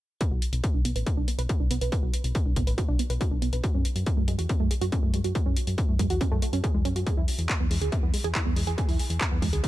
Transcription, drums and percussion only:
0.21 kick, closed hi-hat
0.42 closed hi-hat
0.53 closed hi-hat
0.64 kick, closed hi-hat
0.85 closed hi-hat
0.96 closed hi-hat
1.06 kick, closed hi-hat
1.28 closed hi-hat
1.39 closed hi-hat
1.49 kick, closed hi-hat
1.71 closed hi-hat
1.81 closed hi-hat
1.92 kick, closed hi-hat
2.14 closed hi-hat
2.24 closed hi-hat
2.35 kick, closed hi-hat
2.56 kick, closed hi-hat
2.67 closed hi-hat
2.78 kick, closed hi-hat
2.99 closed hi-hat
3.10 closed hi-hat
3.21 kick, closed hi-hat
3.42 closed hi-hat
3.53 closed hi-hat
3.64 kick, closed hi-hat
3.85 closed hi-hat
3.96 closed hi-hat
4.06 kick, closed hi-hat
4.28 closed hi-hat
4.39 closed hi-hat
4.49 kick, closed hi-hat
4.71 closed hi-hat
4.82 closed hi-hat
4.92 kick, closed hi-hat
5.14 closed hi-hat
5.24 closed hi-hat
5.35 kick, closed hi-hat
5.57 closed hi-hat
5.67 closed hi-hat
5.78 kick, closed hi-hat
5.99 kick, closed hi-hat
6.10 closed hi-hat
6.21 kick, closed hi-hat
6.42 closed hi-hat
6.53 closed hi-hat
6.64 kick, closed hi-hat
6.85 closed hi-hat
6.96 closed hi-hat
7.07 kick, closed hi-hat
7.28 open hi-hat
7.39 closed hi-hat
7.49 kick, clap, closed hi-hat
7.71 open hi-hat
7.82 closed hi-hat
7.92 kick, closed hi-hat
8.14 open hi-hat
8.24 closed hi-hat
8.35 kick, clap, closed hi-hat
8.56 open hi-hat
8.67 closed hi-hat
8.78 kick, closed hi-hat
8.89 open hi-hat
8.99 open hi-hat
9.10 closed hi-hat
9.21 kick, clap, closed hi-hat
9.42 kick, open hi-hat
9.53 closed hi-hat
9.64 kick, closed hi-hat

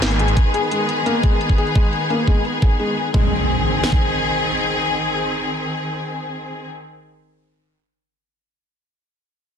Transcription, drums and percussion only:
0.02 snare, closed hi-hat
0.11 closed hi-hat
0.19 closed hi-hat
0.28 closed hi-hat
0.37 kick, closed hi-hat
0.54 closed hi-hat
0.71 closed hi-hat
0.89 closed hi-hat
1.06 closed hi-hat
1.23 kick, closed hi-hat
1.41 closed hi-hat
1.49 kick, closed hi-hat
1.58 closed hi-hat
1.67 closed hi-hat
1.75 kick, closed hi-hat
1.93 closed hi-hat
2.10 closed hi-hat
2.28 kick, closed hi-hat
2.45 closed hi-hat
2.62 kick, closed hi-hat
2.71 closed hi-hat
2.80 closed hi-hat
2.88 closed hi-hat
2.97 closed hi-hat
3.06 closed hi-hat
3.14 kick
3.84 snare
3.92 kick

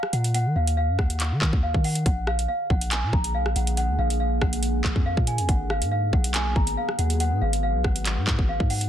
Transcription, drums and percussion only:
0.03 cross-stick
0.13 closed hi-hat
0.24 closed hi-hat
0.34 closed hi-hat
0.67 closed hi-hat
0.99 kick, cross-stick
1.10 closed hi-hat
1.20 clap, closed hi-hat
1.42 kick, clap
1.53 kick
1.74 kick
1.84 open hi-hat
1.95 closed hi-hat
2.06 kick, closed hi-hat
2.27 cross-stick
2.39 closed hi-hat
2.70 kick
2.81 closed hi-hat
2.91 clap, closed hi-hat
3.13 kick
3.24 closed hi-hat
3.46 cross-stick
3.56 closed hi-hat
3.67 closed hi-hat
3.77 closed hi-hat
4.10 closed hi-hat
4.42 kick, cross-stick
4.53 closed hi-hat
4.63 closed hi-hat
4.84 kick, clap
4.96 kick
5.17 kick
5.27 closed hi-hat
5.38 closed hi-hat
5.49 kick, closed hi-hat
5.70 cross-stick
5.82 closed hi-hat
6.13 kick
6.24 closed hi-hat
6.34 clap, closed hi-hat
6.56 kick
6.67 closed hi-hat
6.89 cross-stick
6.99 closed hi-hat
7.10 closed hi-hat
7.20 closed hi-hat
7.53 closed hi-hat
7.84 kick, cross-stick
7.96 closed hi-hat
8.05 clap, closed hi-hat
8.27 kick, clap
8.39 kick
8.60 kick
8.70 open hi-hat
8.81 closed hi-hat

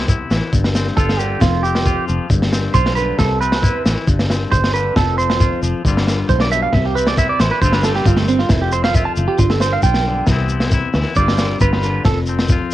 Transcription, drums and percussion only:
0.08 kick, shekere
0.31 snare, shekere
0.53 kick, shekere
0.64 snare
0.75 snare, shekere
0.87 snare
0.97 kick, shekere
1.09 snare
1.20 shekere
1.41 kick, snare, shekere
1.65 shekere
1.75 snare
1.86 kick, shekere
2.09 shekere
2.30 kick, shekere
2.42 snare
2.53 snare, shekere
2.74 kick, shekere
2.86 snare
2.97 shekere
3.19 kick, snare, shekere
3.42 shekere
3.52 snare
3.63 kick, shekere
3.86 snare, shekere
4.08 kick, shekere
4.19 snare
4.30 snare, shekere
4.52 kick, shekere
4.64 snare
4.75 shekere
4.96 kick, snare, shekere
5.19 shekere
5.30 snare
5.40 kick, shekere
5.63 shekere
5.85 kick, shekere
5.97 snare
6.07 snare, shekere
6.29 kick, shekere
6.40 snare
6.52 shekere
6.73 kick, snare, shekere
6.97 shekere
7.07 snare
7.17 kick, shekere
7.40 snare, shekere
7.62 kick, shekere
7.73 snare
7.83 snare, shekere
7.95 snare
8.05 kick, shekere
8.17 snare
8.28 shekere
8.39 snare
8.49 kick, snare, shekere
8.72 shekere
8.84 snare
8.94 kick, shekere
9.16 shekere
9.39 kick, shekere
9.50 snare
9.60 snare, shekere
9.83 kick, shekere
9.94 snare
10.27 kick, snare, shekere
10.49 shekere
10.60 snare
10.71 kick, shekere
10.94 snare, shekere
11.16 kick, shekere
11.28 snare
11.38 snare, shekere
11.60 kick, shekere
11.73 snare
11.83 shekere
12.05 kick, snare, shekere
12.26 shekere
12.39 snare
12.49 kick, shekere

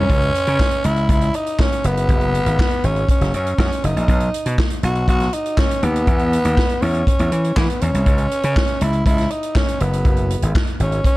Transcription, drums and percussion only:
0.10 kick, closed hi-hat
0.21 closed hi-hat
0.35 closed hi-hat
0.47 closed hi-hat
0.60 kick, snare, clap
0.71 closed hi-hat
0.84 closed hi-hat
0.96 closed hi-hat
1.09 kick, closed hi-hat
1.21 closed hi-hat
1.34 closed hi-hat
1.47 closed hi-hat
1.59 kick, snare, clap
1.73 closed hi-hat
1.84 closed hi-hat
1.97 closed hi-hat
2.09 kick, closed hi-hat
2.21 closed hi-hat
2.35 closed hi-hat
2.46 closed hi-hat
2.59 kick, snare, clap
2.71 closed hi-hat
2.84 closed hi-hat
2.96 closed hi-hat
3.09 kick, closed hi-hat
3.21 snare, closed hi-hat
3.34 closed hi-hat
3.47 closed hi-hat
3.58 kick, snare, clap
3.72 closed hi-hat
3.84 closed hi-hat
3.97 closed hi-hat
4.08 kick, closed hi-hat
4.20 closed hi-hat
4.34 closed hi-hat
4.46 closed hi-hat
4.58 kick, snare, clap
4.70 closed hi-hat
4.83 closed hi-hat
4.95 closed hi-hat
5.08 kick, closed hi-hat
5.20 snare, closed hi-hat
5.33 closed hi-hat
5.46 closed hi-hat
5.57 kick, snare, clap
5.71 closed hi-hat
5.83 closed hi-hat
5.96 closed hi-hat
6.07 kick, closed hi-hat
6.19 closed hi-hat
6.33 closed hi-hat
6.45 closed hi-hat
6.57 kick, snare, clap
6.69 closed hi-hat
6.82 open hi-hat
6.94 closed hi-hat
7.07 kick, closed hi-hat
7.19 closed hi-hat
7.32 closed hi-hat
7.44 closed hi-hat
7.57 kick, snare, clap
7.70 closed hi-hat
7.81 closed hi-hat
7.94 closed hi-hat
8.06 kick, closed hi-hat
8.18 closed hi-hat
8.31 closed hi-hat
8.43 closed hi-hat
8.56 kick, snare, clap
8.68 closed hi-hat
8.81 closed hi-hat
8.93 closed hi-hat
9.06 kick, closed hi-hat
9.18 snare, closed hi-hat
9.30 closed hi-hat
9.43 closed hi-hat
9.55 kick, snare, clap
9.68 closed hi-hat
9.80 closed hi-hat
9.93 closed hi-hat
10.05 kick, closed hi-hat
10.17 closed hi-hat
10.30 closed hi-hat
10.42 closed hi-hat
10.55 kick, snare, clap
10.67 closed hi-hat
10.80 closed hi-hat
10.92 closed hi-hat
11.04 kick, closed hi-hat

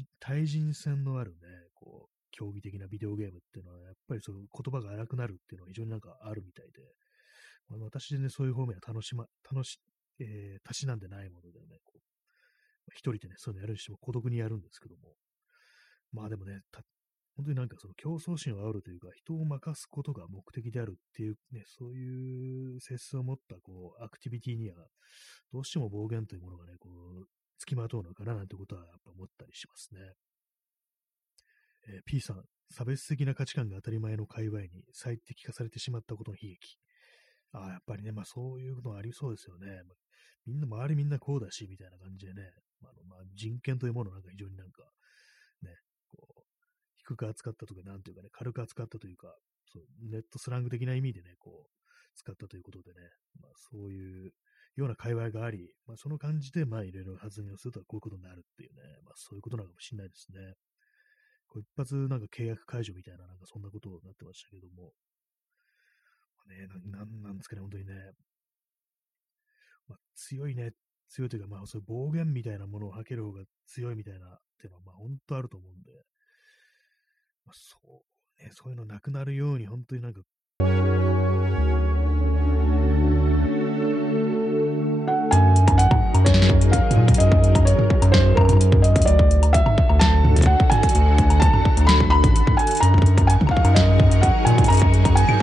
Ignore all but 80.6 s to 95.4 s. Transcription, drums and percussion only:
85.32 closed hi-hat
85.56 closed hi-hat
85.68 kick, closed hi-hat, high woodblock
85.79 closed hi-hat
85.91 kick, mid tom, high woodblock
86.15 closed hi-hat, high woodblock
86.26 kick, snare, closed hi-hat
86.34 snare
86.42 snare
86.50 kick
86.61 closed hi-hat
86.73 kick, closed hi-hat
86.91 closed hi-hat, mid tom
87.08 kick, closed hi-hat
87.14 closed hi-hat
87.20 closed hi-hat
87.32 kick
87.44 closed hi-hat
87.55 kick, closed hi-hat, high woodblock
87.67 closed hi-hat
87.79 mid tom
87.90 kick
88.02 closed hi-hat, high woodblock
88.14 kick, snare
88.37 kick, high woodblock
88.41 high woodblock
88.45 closed hi-hat, mid tom, high woodblock
88.49 high woodblock
88.53 high woodblock
88.57 closed hi-hat, high woodblock
88.72 kick, mid tom
88.84 closed hi-hat
88.96 kick, closed hi-hat
89.02 closed hi-hat
89.07 closed hi-hat
89.19 kick
89.31 closed hi-hat
89.43 closed hi-hat, high woodblock
89.54 kick, closed hi-hat
89.66 mid tom, high woodblock
89.78 kick
89.90 high woodblock
90.01 kick, snare, closed hi-hat
90.25 mid tom
90.36 kick, closed hi-hat
90.39 kick
90.41 kick, closed hi-hat
90.43 kick
90.46 kick
90.60 kick
90.72 closed hi-hat, mid tom
90.83 kick, closed hi-hat
90.89 closed hi-hat
90.95 closed hi-hat
91.18 kick, closed hi-hat
91.30 closed hi-hat, high woodblock
91.42 kick, closed hi-hat
91.54 mid tom, high woodblock
91.65 kick
91.77 closed hi-hat, high woodblock
91.81 high woodblock
91.85 snare, closed hi-hat, high woodblock
92.00 kick
92.12 high woodblock
92.24 kick, closed hi-hat, mid tom
92.36 closed hi-hat
92.47 kick, mid tom
92.59 closed hi-hat
92.67 closed hi-hat
92.71 closed hi-hat
92.75 closed hi-hat
92.77 closed hi-hat
92.83 closed hi-hat
92.94 kick
92.98 kick
93.02 kick
93.06 closed hi-hat
93.18 kick, closed hi-hat, high woodblock
93.30 closed hi-hat
93.41 kick, mid tom
93.47 kick, high woodblock
93.57 kick
93.65 closed hi-hat, high woodblock
93.76 kick, snare, closed hi-hat
94.00 kick, mid tom
94.11 closed hi-hat
94.23 kick, closed hi-hat
94.47 closed hi-hat, mid tom
94.53 mid tom
94.58 kick, closed hi-hat, mid tom
94.64 closed hi-hat, mid tom
94.66 closed hi-hat
94.70 closed hi-hat
94.72 closed hi-hat
94.74 closed hi-hat
94.77 closed hi-hat
94.79 kick, closed hi-hat
94.94 closed hi-hat
95.05 kick, closed hi-hat, high woodblock
95.17 closed hi-hat
95.29 mid tom, high woodblock

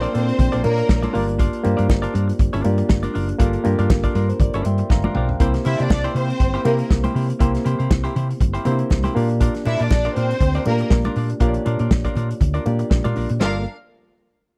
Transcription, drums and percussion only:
0.03 closed hi-hat
0.15 closed hi-hat
0.29 closed hi-hat
0.39 kick, closed hi-hat, low conga
0.53 closed hi-hat
0.64 closed hi-hat, muted conga
0.77 closed hi-hat
0.89 kick, snare, high conga
1.03 closed hi-hat, high conga
1.15 open hi-hat
1.29 closed hi-hat
1.39 kick, closed hi-hat
1.53 closed hi-hat
1.65 closed hi-hat, muted conga
1.79 closed hi-hat
1.90 kick, snare, high conga
2.03 closed hi-hat
2.15 closed hi-hat
2.29 closed hi-hat
2.39 kick, closed hi-hat
2.53 closed hi-hat
2.64 closed hi-hat, muted conga
2.78 closed hi-hat
2.89 kick, snare, high conga
3.03 closed hi-hat, high conga
3.15 open hi-hat
3.29 closed hi-hat
3.40 kick, closed hi-hat
3.53 closed hi-hat
3.65 closed hi-hat, muted conga
3.79 closed hi-hat
3.90 kick, snare, high conga
4.03 kick, closed hi-hat
4.15 closed hi-hat
4.30 closed hi-hat
4.40 kick, closed hi-hat, low conga
4.54 closed hi-hat
4.65 closed hi-hat, muted conga
4.78 closed hi-hat
4.90 kick, snare, high conga
5.04 high tom, high conga
5.15 mid tom
5.29 floor tom
5.40 kick, closed hi-hat
5.54 snare, closed hi-hat
5.65 closed hi-hat, muted conga
5.80 closed hi-hat
5.90 kick, snare, high conga
6.04 closed hi-hat
6.16 closed hi-hat
6.30 closed hi-hat
6.40 kick, closed hi-hat
6.54 closed hi-hat
6.65 closed hi-hat, muted conga
6.79 closed hi-hat
6.91 kick, snare, high conga
7.04 closed hi-hat, high conga
7.16 open hi-hat
7.30 closed hi-hat
7.41 kick, closed hi-hat
7.55 snare, closed hi-hat
7.66 closed hi-hat, muted conga
7.80 closed hi-hat
7.91 kick, snare, high conga
8.05 closed hi-hat
8.16 closed hi-hat, low conga
8.31 closed hi-hat
8.41 kick, closed hi-hat, low conga
8.55 closed hi-hat
8.65 closed hi-hat, muted conga
8.79 closed hi-hat
8.90 kick, snare, high conga
9.04 closed hi-hat, high conga
9.16 open hi-hat
9.30 closed hi-hat
9.41 kick, closed hi-hat
9.55 snare, closed hi-hat
9.65 closed hi-hat, muted conga
9.80 closed hi-hat
9.91 kick, snare, high conga
10.05 closed hi-hat
10.16 closed hi-hat
10.31 closed hi-hat
10.41 kick, closed hi-hat, muted conga
10.54 closed hi-hat
10.65 closed hi-hat, muted conga
10.78 closed hi-hat
10.90 kick, snare, high conga
11.04 closed hi-hat, high conga
11.16 open hi-hat
11.30 closed hi-hat
11.40 kick, closed hi-hat
11.54 closed hi-hat
11.66 closed hi-hat, muted conga
11.79 closed hi-hat
11.91 kick, snare, high conga
12.05 kick, closed hi-hat
12.15 closed hi-hat, low conga
12.31 closed hi-hat
12.41 kick, closed hi-hat, muted conga, low conga
12.55 closed hi-hat
12.66 closed hi-hat, muted conga
12.79 closed hi-hat
12.91 kick, snare, high conga
13.05 closed hi-hat, high conga
13.16 open hi-hat
13.29 closed hi-hat
13.41 snare, muted conga

